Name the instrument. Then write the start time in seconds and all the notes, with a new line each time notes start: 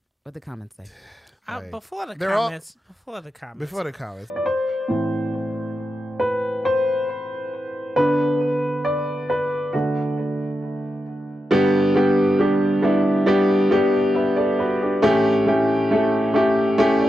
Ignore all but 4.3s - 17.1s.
grand piano
Already playing: B4 D5
4.36 D5
4.46 C5
4.88 A2 E3 C4
6.20 B4
6.65 C5
7.96 D3 B3 D4 B4
8.85 D5
9.30 B4
9.74 D3 A3 F#4
11.51 G2 D3 G3 B3 D4 G4
11.95 G3 B3 D4 G4
12.39 G3 B3 D4 G4
12.82 G3 B3 D4 E4
13.26 G3 B3 D4 G4
13.71 G3 B3 D4 G4
14.15 B4 E5
14.36 A4 D5
14.59 F#4 B4
14.82 D4 G4
15.02 A2 E3 A3 C#4 E4 G4
15.46 A3 C#4 E4 G4
15.91 A3 C#4 E4 A4
16.34 A3 C#4 E4 G4 E5
16.78 A3 C#4 E4 G4 C#5
17.01 D5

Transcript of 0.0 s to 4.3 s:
What the comments say? Uh, like, before the they're all- comments, before the comments, before the comments.